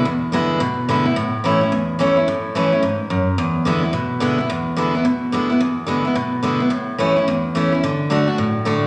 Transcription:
0.05 E2
0.32 D3 G#3 B3 E4
0.60 B2
0.89 D3 G#3 B3 E4
1.06 B3 E4
1.16 A2
1.44 E3 A3 C#4 E4
1.61 C#4 E4
1.72 E2
1.99 E3 A3 C#4 E4
2.17 C#4 E4
2.28 A2
2.55 E3 A3 C#4 E4
2.73 C#4 E4
2.82 G#2
3.10 F#2
3.38 E2
3.65 D3 G#3 B3 E4
3.83 B3 E4
3.93 B2
4.20 D3 G#3 B3 E4
4.38 B3 E4
4.50 E2
4.76 D3 G#3 B3 E4
4.95 B3 E4
5.05 B2
5.32 D3 G#3 B3 E4
5.50 B3 E4
5.61 E2
5.87 D3 G#3 B3 E4
6.05 B3 E4
6.15 B2
6.43 D3 G#3 B3 E4
6.60 B3 E4
6.70 A2
6.98 E3 A3 C#4 E4
7.16 C#4 E4
7.28 E2
7.55 E3 A3 C#4 E4
7.72 C#4 E4
7.83 D3
8.10 D3 A3 D4 F#4
8.28 D4 F#4
8.38 A2
8.65 D3 A3 D4 F#4

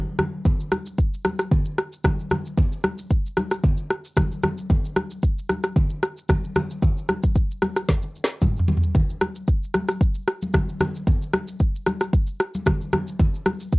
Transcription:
0.19 cross-stick, high conga, low conga
0.45 kick, low conga, shaker
0.60 shaker
0.72 cross-stick, high conga, shaker
0.86 shaker
0.98 kick, shaker
1.14 shaker
1.25 cross-stick, high conga, shaker
1.39 cross-stick, shaker
1.51 kick, low conga, shaker
1.65 shaker
1.78 cross-stick, shaker
1.93 shaker
2.04 kick, cross-stick, high conga, low conga, shaker
2.20 shaker
2.31 cross-stick, high conga, low conga, shaker
2.46 shaker
2.58 kick, low conga, shaker
2.72 shaker
2.84 cross-stick, high conga, shaker
2.98 shaker
3.10 kick, shaker
3.26 shaker
3.37 cross-stick, high conga, shaker
3.51 cross-stick, shaker
3.64 kick, low conga, shaker
3.77 shaker
3.91 cross-stick, shaker
4.05 shaker
4.17 kick, cross-stick, high conga, low conga, shaker
4.32 shaker
4.43 cross-stick, high conga, low conga, shaker
4.58 shaker
4.70 kick, low conga, shaker
4.85 shaker
4.96 cross-stick, high conga, shaker
5.11 shaker
5.23 kick, shaker
5.39 shaker
5.49 cross-stick, high conga, shaker
5.64 cross-stick, shaker
5.76 kick, low conga, shaker
5.90 shaker
6.03 cross-stick, shaker
6.17 shaker
6.29 kick, cross-stick, high conga, low conga, shaker
6.44 shaker
6.55 cross-stick, high conga, low conga, shaker
6.70 shaker
6.82 kick, low conga, shaker
6.97 shaker
7.09 cross-stick, high conga, shaker
7.23 kick, shaker
7.35 kick, shaker
7.51 shaker
7.62 cross-stick, high conga, shaker
7.76 cross-stick, shaker
7.89 kick, snare, low conga, shaker
8.02 shaker
8.16 shaker
8.24 snare
8.30 shaker
8.41 kick, mid tom, high conga, low conga, shaker
8.57 floor tom, shaker
8.68 high conga, low conga, shaker
8.77 floor tom
8.83 shaker
8.95 kick, low conga, shaker
9.10 shaker
9.21 cross-stick, high conga, shaker
9.35 shaker
9.48 kick, shaker
9.63 shaker
9.74 cross-stick, high conga, shaker
9.89 cross-stick, shaker
10.01 kick, shaker
10.14 shaker
10.28 cross-stick, shaker
10.42 high conga, shaker
10.54 kick, cross-stick, high conga, low conga, shaker
10.69 shaker
10.80 cross-stick, high conga, low conga, shaker
10.95 shaker
11.07 kick, low conga, shaker
11.22 shaker
11.34 cross-stick, high conga, shaker
11.48 shaker
11.60 kick, shaker
11.76 shaker
11.87 cross-stick, high conga, shaker
12.01 cross-stick, shaker
12.13 kick, shaker
12.27 shaker
12.40 cross-stick, shaker
12.54 high conga, shaker
12.66 kick, cross-stick, high conga, low conga, shaker
12.81 shaker
12.92 cross-stick, high conga, low conga, shaker
13.07 shaker
13.19 kick, low conga, shaker
13.34 shaker
13.46 cross-stick, high conga, shaker
13.60 shaker
13.72 kick, shaker

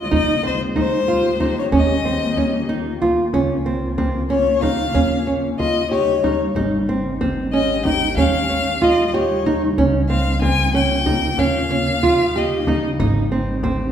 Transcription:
Already playing: G#3
0.11 D#2 D#3 A#3 D#4 G4 D#5, frame drum
0.43 C4 C5
0.76 D#4 C5, frame drum
1.08 F4
1.40 D#4, frame drum
1.59 C#5
1.72 D#2 C#4 F4 D#5, frame drum
2.05 C4, frame drum
2.37 C#4, frame drum
2.69 D#4
3.02 F4, frame drum
3.33 C#2 C#3 A#3 C#4 F4, frame drum
3.66 C4
3.98 C4, frame drum
4.30 C#4 C#5
4.61 D#4 F5, frame drum
4.94 D#2 G3 C#4 D#4, frame drum
5.27 C#4
5.59 F4 D#5, frame drum
5.90 G4 C#5
6.24 D#4, frame drum
6.55 G#1 D#3 G#3 D#4 G4, frame drum
6.89 C4
7.21 C4, frame drum
7.53 C#4 D#5
7.85 D#4 G5, frame drum
8.17 D#2 C#3 G3 C#4 D#4 F5, frame drum
8.49 C#4, frame drum
8.82 F4 D#5, frame drum
9.13 G4 C#5, frame drum
9.46 D#4, frame drum
9.78 C#2 A#3 C#4 F4, frame drum
10.09 C4 F5
10.41 C4 G#5, frame drum
10.74 C#4 G5
11.06 D#4, frame drum
11.38 D#2 C#3 G3 C#4 D#4 F5, frame drum
11.71 C#4
12.03 F4, frame drum
12.36 G4 D#5
12.67 D#4, frame drum
12.99 G#1 D#3 G#3 D#4 G4, frame drum
13.32 C4
13.63 C4, frame drum

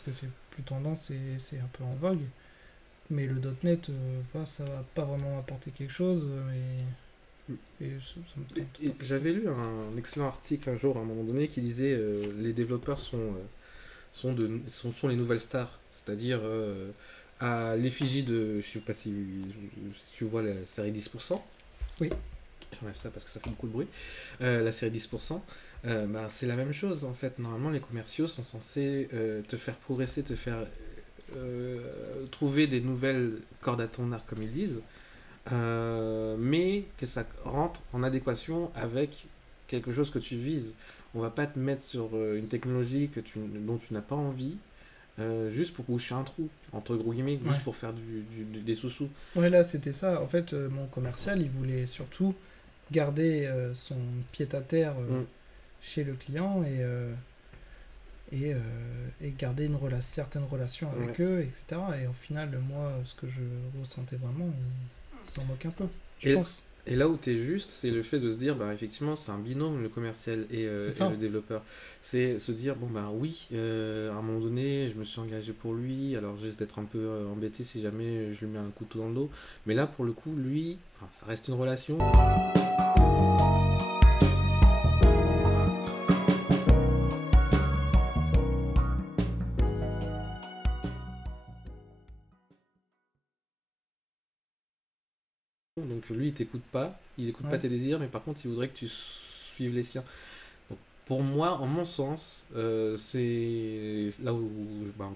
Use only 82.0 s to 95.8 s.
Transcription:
Already playing: G3 B3 D4 F#4 A4 E5 A5 E6
82.14 G1 B3 F#4 A4 D5, kick, closed hi-hat, muted conga
82.18 F#5
82.37 muted clean electric guitar stroke, high conga
82.55 muted clean electric guitar stroke, snare, closed hi-hat, tambourine, muted conga
82.59 F#5
82.78 B3 F#4 A4 D5, snare, high conga
82.95 F#1 F#3 G#3 D#4 E4 G#4 D#5 D#6, muted clean electric guitar stroke, kick, closed hi-hat, muted conga
83.00 A#3 G#5
83.19 F#2, muted clean electric guitar stroke, low conga
83.38 F#1 A#3 E4 G#4 D#5 A#5, closed hi-hat, muted conga
83.79 muted clean electric guitar stroke, closed hi-hat, muted conga
84.02 A#3 E4 G#4 D#5, kick
84.20 F#1, snare, closed hi-hat, tambourine, muted conga
84.44 high conga
84.62 A#3 E4 G#4 D#5, kick, closed hi-hat, muted conga, high conga
84.84 E1, muted clean electric guitar stroke, low conga
85.01 E1 F#3 G#3 A#3 D#4 E4 G#4, kick, muted conga
85.27 muted clean electric guitar stroke
85.44 F#1 A#3 E4 G#4 D#5
85.67 muted clean electric guitar stroke, high conga
85.85 C#5 C#6, muted clean electric guitar stroke, tambourine, muted conga
86.08 A#3 E4 G#4 D#5, snare, high conga
86.27 muted clean electric guitar stroke, snare
86.49 muted clean electric guitar stroke, snare, low conga
86.67 B1 D#3 B3 C#4 F#4 A#4 C#5 D#5 C#6, kick, closed hi-hat
86.92 muted clean electric guitar stroke
87.11 muted clean electric guitar stroke, closed hi-hat
87.33 C#4 F#4 A#4 F#5, kick
87.51 C#2 C#4 F#4 A#4 D#5, snare, closed hi-hat, tambourine, muted conga
87.74 muted clean electric guitar stroke, high conga
87.93 C#4 F#4 A#4 D#5, kick, closed hi-hat, muted conga, high conga, low conga
88.16 D#2, muted clean electric guitar stroke, low conga
88.33 B1 D#3 B3 C#4 A#4, muted clean electric guitar stroke, kick, closed hi-hat, muted conga
88.76 B1 C#4 F#4 A#4 D#5, kick, closed hi-hat, muted conga
88.99 muted clean electric guitar stroke, high conga
89.18 A#1, muted clean electric guitar stroke, snare, closed hi-hat, tambourine
89.40 muted clean electric guitar stroke, high conga
89.58 G#1 F#3 B3 D#4 G#4 F#5 F#6, kick, open hi-hat, muted conga
89.81 D#4 F#4 B4 D#5, low conga
90.01 D#4 F#4 B4 D#5, closed hi-hat, muted conga
90.24 muted clean electric guitar stroke
90.43 muted clean electric guitar stroke, closed hi-hat
90.65 D#4 F#4 B4 F#5, kick
90.83 B1 D#4 F#4 B4 D#5, snare, closed hi-hat, tambourine, muted conga
91.07 muted clean electric guitar stroke, high conga
91.25 D#4 F#4 B4 D#5, kick, open hi-hat, high conga, low conga
91.48 A#1, muted clean electric guitar stroke, low conga
91.65 F#3 B3 D#4 G#4, muted clean electric guitar stroke, kick, closed hi-hat
91.91 muted clean electric guitar stroke
92.08 G#1, kick, closed hi-hat
92.32 D#4 F#4 B4 D#5, high conga
92.51 D#4 F#4 B4 D#5, snare, closed hi-hat, tambourine, muted conga
92.74 muted clean electric guitar stroke, high conga
92.91 D#4 F#4 B4 F#5, closed hi-hat
93.15 muted clean electric guitar stroke, low conga

